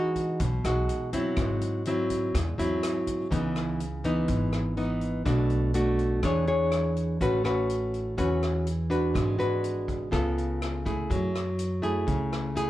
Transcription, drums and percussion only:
0.16 kick soft
0.16 closed hi-hat soft
0.40 kick medium
0.40 closed hi-hat medium
0.64 cross-stick medium
0.64 closed hi-hat soft
0.89 closed hi-hat soft
1.13 kick soft
1.13 closed hi-hat soft
1.37 kick medium
1.37 cross-stick medium
1.37 closed hi-hat soft
1.61 closed hi-hat soft
1.85 closed hi-hat soft
2.10 kick soft
2.10 closed hi-hat soft
2.35 kick medium
2.35 cross-stick medium
2.35 closed hi-hat medium
2.59 closed hi-hat soft
2.83 cross-stick medium
2.83 closed hi-hat soft
3.07 kick soft
3.07 closed hi-hat soft
3.32 kick medium
3.32 closed hi-hat soft
3.56 cross-stick soft
3.56 closed hi-hat soft
3.80 closed hi-hat soft
4.04 closed hi-hat soft
4.28 kick medium
4.28 closed hi-hat soft
4.53 cross-stick soft
4.53 closed hi-hat soft
4.77 closed hi-hat soft
5.01 closed hi-hat soft
5.26 kick medium
5.26 cross-stick soft
5.26 closed hi-hat soft
5.50 closed hi-hat soft
5.74 closed hi-hat soft
5.99 closed hi-hat soft
6.23 kick medium
6.23 cross-stick medium
6.23 closed hi-hat soft
6.47 closed hi-hat soft
6.72 cross-stick medium
6.72 closed hi-hat soft
6.97 closed hi-hat soft
7.21 kick medium
7.21 closed hi-hat soft
7.45 cross-stick soft
7.45 closed hi-hat soft
7.70 closed hi-hat soft
7.94 closed hi-hat soft
8.18 kick medium
8.18 closed hi-hat soft
8.43 cross-stick soft
8.43 closed hi-hat soft
8.67 closed hi-hat soft
8.91 closed hi-hat soft
9.15 kick medium
9.15 cross-stick medium
9.15 closed hi-hat soft
9.40 closed hi-hat soft
9.64 closed hi-hat soft
9.88 kick soft
9.88 closed hi-hat soft
10.13 kick medium
10.13 cross-stick medium
10.13 closed hi-hat soft
10.38 closed hi-hat soft
10.62 cross-stick medium
10.62 closed hi-hat soft
10.86 kick medium
10.86 closed hi-hat soft
11.10 kick medium
11.10 closed hi-hat soft
11.35 cross-stick soft
11.35 closed hi-hat soft
11.59 closed hi-hat soft
11.83 closed hi-hat soft
12.08 kick medium
12.08 closed hi-hat soft
12.33 cross-stick medium
12.33 closed hi-hat soft
12.56 closed hi-hat soft

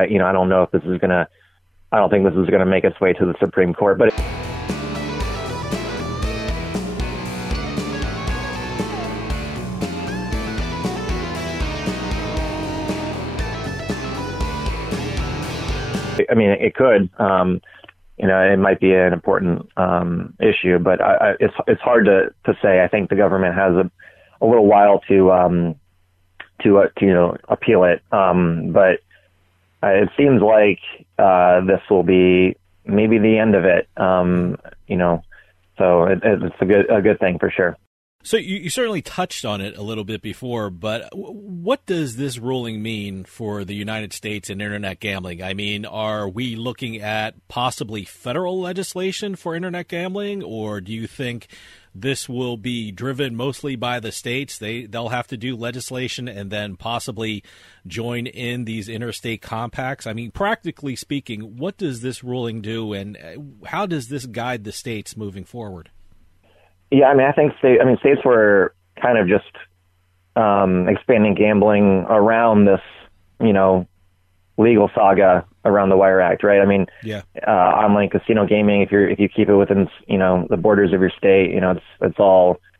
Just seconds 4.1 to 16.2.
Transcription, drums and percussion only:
4.18 kick loud
4.18 open hi-hat medium
4.43 open hi-hat soft
4.69 snare loud
4.69 open hi-hat medium
4.95 open hi-hat soft
5.20 kick medium
5.20 open hi-hat medium
5.46 open hi-hat soft
5.71 snare loud
5.71 open hi-hat medium
5.97 open hi-hat medium
6.22 kick loud
6.22 open hi-hat medium
6.48 kick medium
6.48 open hi-hat soft
6.74 snare loud
6.74 open hi-hat medium
7.00 kick loud
7.00 open hi-hat medium
7.25 open hi-hat medium
7.51 kick medium
7.51 open hi-hat soft
7.77 snare loud
7.77 open hi-hat medium
8.02 kick loud
8.02 open hi-hat soft
8.27 kick loud
8.27 open hi-hat medium
8.53 open hi-hat soft
8.79 snare loud
8.79 open hi-hat medium
9.04 open hi-hat soft
9.30 kick loud
9.30 open hi-hat medium
9.56 open hi-hat soft
9.81 snare loud
9.81 open hi-hat medium
10.07 open hi-hat medium
10.33 kick loud
10.33 open hi-hat medium
10.58 kick medium
10.58 open hi-hat soft
10.84 snare loud
10.84 open hi-hat medium
11.09 kick loud
11.09 open hi-hat medium
11.35 open hi-hat medium
11.60 kick medium
11.60 open hi-hat soft
11.86 snare loud
11.86 open hi-hat medium
12.11 kick loud
12.11 open hi-hat medium
12.37 kick loud
12.37 open hi-hat medium
12.63 open hi-hat soft
12.88 snare loud
12.88 open hi-hat medium
13.13 open hi-hat soft
13.39 kick loud
13.39 open hi-hat medium
13.64 open hi-hat soft
13.89 snare loud
13.89 open hi-hat medium
14.15 open hi-hat soft
14.40 kick loud
14.40 open hi-hat medium
14.66 kick loud
14.66 open hi-hat soft
14.91 snare loud
14.91 open hi-hat medium
15.17 kick loud
15.17 open hi-hat soft
15.42 open hi-hat medium
15.68 kick medium
15.68 open hi-hat soft
15.94 snare loud
15.94 open hi-hat medium

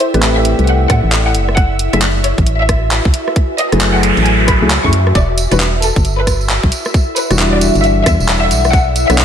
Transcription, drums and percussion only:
0.00 open hi-hat loud
0.14 cross-stick medium
0.14 closed hi-hat medium
0.23 clap loud
0.23 closed hi-hat medium
0.45 open hi-hat medium
0.59 closed hi-hat soft
0.67 closed hi-hat medium
0.90 kick loud
0.90 cross-stick medium
0.90 open hi-hat loud
1.12 clap loud
1.12 closed hi-hat medium
1.35 open hi-hat medium
1.49 cross-stick medium
1.57 kick loud
1.57 closed hi-hat medium
1.79 open hi-hat loud
1.93 cross-stick medium
1.93 closed hi-hat medium
2.02 clap loud
2.02 closed hi-hat medium
2.24 open hi-hat loud
2.38 kick loud
2.38 closed hi-hat soft
2.47 closed hi-hat medium
2.69 kick medium
2.69 cross-stick medium
2.69 open hi-hat loud
2.91 clap loud
2.91 closed hi-hat medium
3.05 kick loud
3.14 open hi-hat medium
3.28 cross-stick medium
3.36 kick loud
3.36 closed hi-hat medium
3.58 open hi-hat loud
3.72 cross-stick medium
3.72 closed hi-hat medium
3.81 clap loud
3.81 closed hi-hat medium
4.03 open hi-hat loud
4.17 closed hi-hat soft
4.26 closed hi-hat medium
4.48 kick loud
4.48 cross-stick medium
4.48 open hi-hat loud
4.70 clap loud
4.70 closed hi-hat medium
4.84 kick medium
4.93 open hi-hat loud
5.07 cross-stick medium
5.15 kick loud
5.15 closed hi-hat medium
5.15 tambourine soft
5.38 open hi-hat loud
5.38 tambourine loud
5.51 cross-stick medium
5.51 closed hi-hat medium
5.51 tambourine medium
5.60 clap loud
5.60 closed hi-hat medium
5.82 open hi-hat loud
5.82 tambourine loud
5.96 kick loud
5.96 closed hi-hat soft
5.96 tambourine medium
6.05 closed hi-hat medium
6.05 tambourine soft
6.27 kick medium
6.27 cross-stick medium
6.27 open hi-hat loud
6.27 tambourine medium
6.41 tambourine soft
6.50 clap loud
6.50 closed hi-hat medium
6.50 tambourine soft
6.63 kick loud
6.72 open hi-hat medium
6.72 tambourine medium
6.85 cross-stick medium
6.85 tambourine medium
6.94 kick loud
6.94 closed hi-hat medium
6.94 tambourine soft
7.16 open hi-hat loud
7.16 tambourine loud
7.31 cross-stick medium
7.31 closed hi-hat medium
7.31 tambourine medium
7.39 clap loud
7.39 closed hi-hat medium
7.39 tambourine soft
7.61 open hi-hat medium
7.61 tambourine loud
7.75 closed hi-hat soft
7.75 tambourine medium
7.84 closed hi-hat medium
7.84 tambourine soft
8.06 kick loud
8.06 cross-stick medium
8.06 open hi-hat loud
8.06 tambourine medium
8.20 tambourine medium
8.29 clap loud
8.29 closed hi-hat medium
8.29 tambourine soft
8.51 open hi-hat medium
8.51 tambourine loud
8.64 cross-stick medium
8.64 tambourine medium
8.73 kick loud
8.73 closed hi-hat medium
8.73 tambourine soft
8.96 open hi-hat loud
8.96 tambourine medium
9.10 cross-stick medium
9.10 closed hi-hat medium
9.10 tambourine medium
9.18 clap loud
9.18 closed hi-hat medium
9.18 tambourine soft

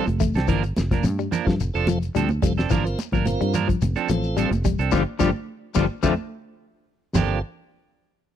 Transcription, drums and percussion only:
0.07 closed hi-hat soft
0.07 high conga medium
0.07 shekere soft
0.20 kick medium
0.20 closed hi-hat medium
0.20 high conga medium
0.20 low conga medium
0.20 shekere medium
0.34 snare medium
0.34 closed hi-hat soft
0.34 shekere soft
0.48 kick medium
0.48 closed hi-hat medium
0.48 shekere medium
0.63 closed hi-hat soft
0.63 shekere soft
0.77 snare medium
0.77 closed hi-hat soft
0.77 high conga medium
0.77 shekere medium
0.91 kick medium
0.91 snare soft
0.91 closed hi-hat soft
0.91 high conga medium
0.91 shekere soft
1.03 closed hi-hat medium
1.03 high conga medium
1.03 shekere medium
1.19 shekere soft
1.32 closed hi-hat soft
1.32 low conga medium
1.32 shekere medium
1.47 kick medium
1.47 snare medium
1.47 shekere soft
1.60 closed hi-hat medium
1.60 shekere medium
1.75 shekere soft
1.87 closed hi-hat medium
1.87 high conga loud
1.87 low conga medium
1.87 shekere medium
2.02 closed hi-hat soft
2.02 shekere soft
2.15 closed hi-hat medium
2.15 shekere medium
2.29 high conga medium
2.29 shekere soft
2.42 kick medium
2.42 closed hi-hat medium
2.42 high conga medium
2.42 low conga medium
2.42 shekere medium
2.58 snare medium
2.58 shekere soft
2.70 kick medium
2.70 closed hi-hat medium
2.70 low conga medium
2.70 shekere medium
2.86 closed hi-hat soft
2.86 shekere soft
2.99 closed hi-hat soft
2.99 high conga medium
2.99 shekere medium
3.12 kick medium
3.12 high conga medium
3.12 shekere soft
3.26 closed hi-hat medium
3.26 high conga medium
3.26 shekere medium
3.41 closed hi-hat soft
3.41 shekere soft
3.54 closed hi-hat medium
3.54 low conga medium
3.54 shekere medium
3.69 kick medium
3.69 closed hi-hat soft
3.69 shekere soft
3.81 closed hi-hat medium
3.81 high conga medium
3.81 shekere medium
3.96 closed hi-hat soft
3.96 shekere soft
4.09 closed hi-hat medium
4.09 high conga medium
4.09 shekere medium
4.23 shekere soft
4.37 closed hi-hat medium
4.37 shekere medium
4.52 closed hi-hat soft
4.52 high conga medium
4.52 shekere soft
4.65 kick medium
4.65 closed hi-hat medium
4.65 low conga medium
4.65 shekere medium
4.79 closed hi-hat soft
4.79 shekere soft
4.91 kick medium
4.91 snare medium
4.91 high conga loud
4.91 shekere loud
5.20 kick medium
5.20 snare medium
5.20 high conga loud
5.20 shekere medium
5.75 kick medium
5.75 snare medium
5.75 high conga medium
5.75 shekere loud
6.03 kick medium
6.03 snare medium
6.03 high conga loud
6.03 shekere loud
7.15 snare medium
7.15 floor tom medium
7.15 crash medium
7.15 low conga loud
7.15 shekere loud

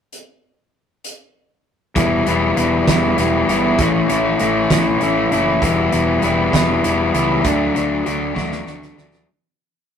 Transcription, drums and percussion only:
0.13 closed hi-hat soft
1.04 closed hi-hat medium
1.96 kick medium
1.96 closed hi-hat medium
2.26 closed hi-hat medium
2.57 closed hi-hat medium
2.87 kick medium
2.87 snare loud
2.87 closed hi-hat medium
3.18 closed hi-hat medium
3.49 closed hi-hat medium
3.78 kick loud
3.78 closed hi-hat medium
4.09 closed hi-hat medium
4.39 closed hi-hat medium
4.70 kick medium
4.70 snare loud
4.70 closed hi-hat medium
5.01 closed hi-hat medium
5.32 closed hi-hat medium
5.62 kick medium
5.62 closed hi-hat medium
5.92 closed hi-hat medium
6.22 closed hi-hat medium
6.53 kick medium
6.53 snare loud
6.53 closed hi-hat medium
6.84 closed hi-hat medium
7.14 closed hi-hat medium
7.44 kick medium
7.44 closed hi-hat medium
7.76 closed hi-hat medium
8.06 closed hi-hat medium
8.36 kick medium
8.36 snare medium
8.52 snare soft
8.67 snare medium
8.82 snare medium
8.98 snare medium
9.13 snare medium

